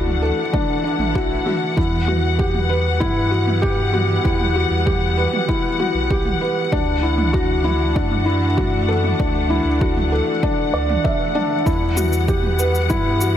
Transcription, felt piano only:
Already playing: D4 E4 F#4 A4
0.22 A4
0.53 D4
0.84 D4
1.15 F#4
1.46 F#4
1.77 E4
2.08 F#4
2.39 G4
2.69 B4
3.00 E4
3.31 F#4
3.62 G4
3.93 F#4
4.24 E4
4.56 F#4
4.86 G4
5.18 B4
5.49 E4
5.80 F#4
6.11 G4
6.41 B4
6.72 D4
7.03 E4
7.33 F#4
7.64 E4
7.95 D4
8.26 E4
8.57 F#4
8.89 A4
9.19 D4
9.50 E4
9.81 F#4
10.12 A4
10.43 D4
10.74 D5
11.04 E5
11.35 D4
11.66 E4
11.97 F#4
12.28 G4
12.59 B4
12.90 E4
13.21 F#4

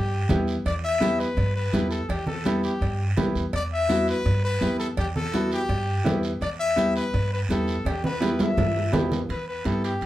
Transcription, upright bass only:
Already playing: G2
0.30 E2
0.66 E2
1.37 G2
1.73 E2
2.09 E2
2.81 G2
3.18 D2
3.35 E2
3.53 E2
4.25 G2
4.61 E2
4.97 E2
5.69 G2
6.05 E2
6.41 E2
7.14 G2
7.49 E2
7.85 E2
8.57 G2
8.93 E2
9.29 E2
9.66 G2
10.02 E2

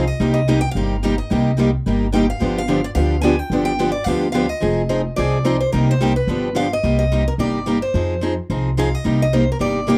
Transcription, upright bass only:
0.20 C2
0.75 G1
1.31 C2
1.86 G1
2.41 G1
2.95 D2
3.50 G1
4.06 D2
4.62 F1
5.18 C2
5.74 C2
6.27 G1
6.83 C2
7.38 G1
7.94 F2
8.50 C2
9.05 C2
9.60 G1

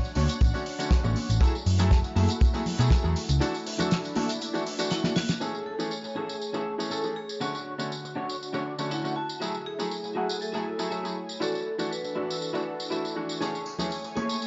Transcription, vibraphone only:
4.91 E4
5.16 F#4
5.41 G#4
5.66 A4
5.91 C#5
6.16 G#4
6.91 A4
7.16 G#4
7.41 F#4
8.91 E4
9.16 F#4
9.66 G#4
10.41 A4
10.91 C#5
11.41 A4
11.91 B4

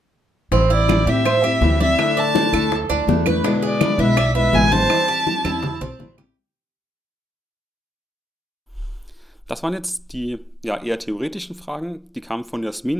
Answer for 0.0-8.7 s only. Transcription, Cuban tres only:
0.52 C4
0.70 E4
1.07 G4
1.25 C5
1.44 G4
1.80 D5
2.17 D5
2.53 A4
2.90 D4
3.26 B4
3.44 D4
3.63 G#4
3.99 B4
4.17 D5
4.35 B4
4.72 C5
5.08 G4
5.45 E4
5.81 C4
6.18 G4

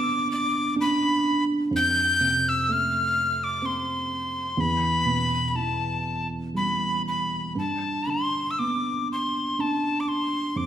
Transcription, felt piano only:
Already playing: G2 D3 B3
0.76 D4
1.71 F2
2.21 C3
2.68 A3
3.62 C4
4.57 E2
5.05 B2
5.55 E3
6.54 G3
7.55 G2
8.07 D3
8.59 B3
9.59 D4
10.56 F2

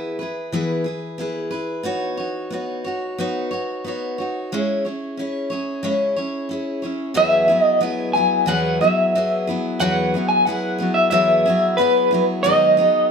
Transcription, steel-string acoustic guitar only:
Already playing: B3 E4 G#4 B4
0.19 E4 G#4 B4
0.52 E3 B3 E4 G#4 B4
0.84 E4 G#4 B4
1.18 B3 E4 G#4 B4
1.51 E4 G#4 B4
1.83 B3 D#4 F#4 C#5
2.17 D#4 F#4 C#5
2.50 B3 D#4 F#4 C#5
2.84 D#4 F#4 C#5
3.18 B3 D#4 F#4 C#5
3.51 D#4 F#4 C#5
3.84 B3 D#4 F#4 C#5
4.18 D#4 F#4 C#5
4.52 C#3 G#3 C#4 E4 G#4 C#5
4.85 C#4 E4 G#4 C#5
5.17 C#4 E4 G#4 C#5
5.50 C#4 E4 G#4 C#5
5.83 C#3 G#3 C#4 E4 G#4 C#5
6.16 C#4 E4 G#4 C#5
6.49 C#4 E4 G#4 C#5
6.82 C#4 E4 G#4 C#5
7.14 E2 E3 F#3 B3 E4 G#4
7.48 F#3 B3 E4 G#4
7.81 F#3 B3 E4 G#4
8.15 F#3 B3 E4 G#4
8.46 E2 E3 F#3 B3 E4 G#4
8.81 F#3 B3 E4 G#4
9.15 F#3 B3 E4 G#4
9.47 F#3 B3 E4 G#4
9.80 E2 E3 F#3 B3 E4 G#4
10.14 F#3 B3 E4 G#4
10.46 F#3 B3 E4 G#4
10.78 F#3 B3 E4 G#4
11.11 E2 E3 F#3 B3 E4 G#4
11.46 F#3 B3 E4 G#4
11.78 F#3 B3 E4 G#4
12.11 F#3 B3 E4 G#4
12.44 G#2 D#3 F#3 B3 D#4 G#4
12.77 F#3 B3 D#4 G#4

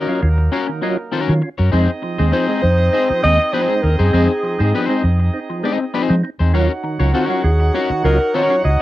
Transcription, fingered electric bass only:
0.23 D#2
1.29 D#3
1.59 F#2
1.73 F2
2.20 D#2
2.64 F2
3.10 muted fingered electric bass stroke
3.24 D#2
3.84 D#2
4.00 F#2
4.14 F2
4.60 G#2
5.04 F2
6.10 F3
6.40 E2
6.54 D#2
7.00 C#2
7.44 D#2
7.90 muted fingered electric bass stroke
8.04 C#2
8.65 C#2

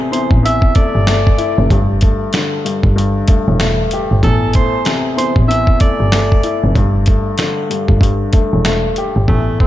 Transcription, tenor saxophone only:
0.12 C5
0.45 E5
0.76 D5
4.24 A4
4.56 C5
5.18 C5
5.48 E5
5.81 D5
9.28 A3
9.60 C4

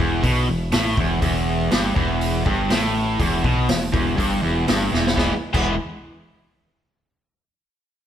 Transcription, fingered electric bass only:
0.00 E1
0.24 B1
0.49 E1
0.73 A1
0.97 E1
1.22 E1
1.72 G1
1.96 E1
2.46 G1
2.70 A1
3.19 E1
3.44 B1
3.69 E1
3.94 E1
4.19 G1
4.44 E1
4.69 G1
4.93 E1
5.17 E1
5.54 E1

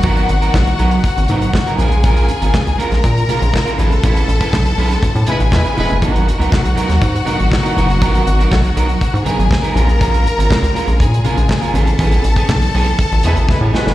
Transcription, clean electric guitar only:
0.04 F#3 B3 D#4 A#4
0.28 muted clean electric guitar stroke
0.42 F#3 B3 D#4 A#4
0.53 muted clean electric guitar stroke
0.66 muted clean electric guitar stroke
0.79 F#3 B3 D#4 A#4
0.92 muted clean electric guitar stroke
1.05 muted clean electric guitar stroke
1.17 muted clean electric guitar stroke
1.30 F#3 B3 D#4 A#4
1.42 muted clean electric guitar stroke
1.55 muted clean electric guitar stroke
1.67 F#3 B3 D#4 A#4
1.81 G#3 C#4 F4 A#4
1.92 muted clean electric guitar stroke
2.04 G#3 C#4 F4 A#4
2.30 muted clean electric guitar stroke
2.42 G#3 C#4 F4 A#4
2.54 muted clean electric guitar stroke
2.67 muted clean electric guitar stroke
2.78 G#3 C#4 F4 A#4
2.91 muted clean electric guitar stroke
3.04 muted clean electric guitar stroke
3.16 muted clean electric guitar stroke
3.29 G#3 C#4 F4 A#4
3.41 muted clean electric guitar stroke
3.54 muted clean electric guitar stroke
3.65 G#3 C#4 F4 A#4
3.77 G#3 C#4 E4 B4
3.91 muted clean electric guitar stroke
4.04 G#3 C#4 E4 B4
4.28 muted clean electric guitar stroke
4.41 G#3 C#4 E4 B4
4.53 muted clean electric guitar stroke
4.66 muted clean electric guitar stroke
4.78 G#3 C#4 E4 B4
4.91 muted clean electric guitar stroke
5.03 muted clean electric guitar stroke
5.16 muted clean electric guitar stroke
5.27 G#3 C#4 E4 B4
5.41 muted clean electric guitar stroke
5.53 muted clean electric guitar stroke
5.64 G#3 C#4 E4 B4
5.77 G#3 C#4 E4 B4
5.89 muted clean electric guitar stroke
6.01 F#3 B3 D#4 A#4
6.27 muted clean electric guitar stroke
6.38 F#3 B3 D#4 A#4
6.50 muted clean electric guitar stroke
6.63 muted clean electric guitar stroke
6.76 F#3 B3 D#4 A#4
6.89 muted clean electric guitar stroke
7.00 muted clean electric guitar stroke
7.13 muted clean electric guitar stroke
7.25 F#3 B3 D#4 A#4
7.38 muted clean electric guitar stroke
7.51 muted clean electric guitar stroke
7.63 F#3 B3 D#4 A#4
7.76 F#3 B3 D#4 A#4
7.89 muted clean electric guitar stroke
8.00 F#3 B3 D#4 A#4
8.27 muted clean electric guitar stroke
8.39 F#3 B3 D#4 A#4
8.51 muted clean electric guitar stroke
8.64 muted clean electric guitar stroke
8.76 F#3 B3 D#4 A#4
8.88 muted clean electric guitar stroke
9.00 muted clean electric guitar stroke
9.13 muted clean electric guitar stroke
9.25 F#3 B3 D#4 A#4
9.38 muted clean electric guitar stroke
9.50 muted clean electric guitar stroke
9.62 F#3 B3 D#4 A#4
9.75 G#3 C#4 F4 A#4
9.88 muted clean electric guitar stroke
9.99 G#3 C#4 F4 A#4
10.24 muted clean electric guitar stroke
10.37 G#3 C#4 F4 A#4
10.49 muted clean electric guitar stroke
10.61 muted clean electric guitar stroke
10.74 G#3 C#4 F4 A#4
10.86 muted clean electric guitar stroke
11.00 muted clean electric guitar stroke
11.12 muted clean electric guitar stroke
11.24 G#3 C#4 F4 A#4
11.37 muted clean electric guitar stroke
11.50 muted clean electric guitar stroke
11.61 G#3 C#4 F4 A#4
11.74 E3 B3 C#4 G#4
11.88 muted clean electric guitar stroke
11.99 E3 B3 C#4 G#4
12.24 muted clean electric guitar stroke
12.37 E3 B3 C#4 G#4
12.50 muted clean electric guitar stroke
12.63 muted clean electric guitar stroke
12.75 E3 B3 C#4 G#4
12.87 muted clean electric guitar stroke
13.01 muted clean electric guitar stroke
13.13 muted clean electric guitar stroke
13.25 E3 B3 C#4 G#4
13.37 muted clean electric guitar stroke
13.49 muted clean electric guitar stroke
13.62 E3 B3 C#4 G#4
13.73 E3 B3 C#4 G#4
13.87 muted clean electric guitar stroke

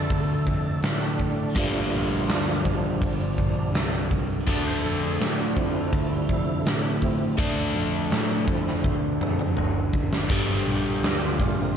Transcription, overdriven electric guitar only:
Already playing: D3 A3 D4
1.55 G2 D3 G3
4.47 D3 A3 D4
7.38 D3 A3 D4
10.29 G2 D3 G3

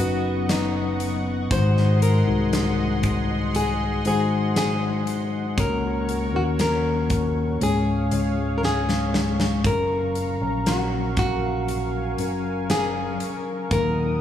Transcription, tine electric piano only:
Already playing: F#3 B3
0.00 C#4 D#4 B4
1.51 G#2 D#3 G#3 D#4 F#4 C5
2.27 G#3 D#4 F#4 G#4
4.05 G#3 D#4 F#4 C5
5.58 C#3 A#3 C#4 F#4 C#5
6.33 A#3 C#4 F#4 A#4
7.61 G#2 G#3 C#4 F4 C#5
8.11 G#3 C#4 F4 C#5
9.64 C#3 F#3 C#4 F4 A#4
10.41 F#3 C#4 A#4 F5
12.19 F#3 C#4 A#4 F5
13.71 A#2 F#3 A#3 D#4 A#4

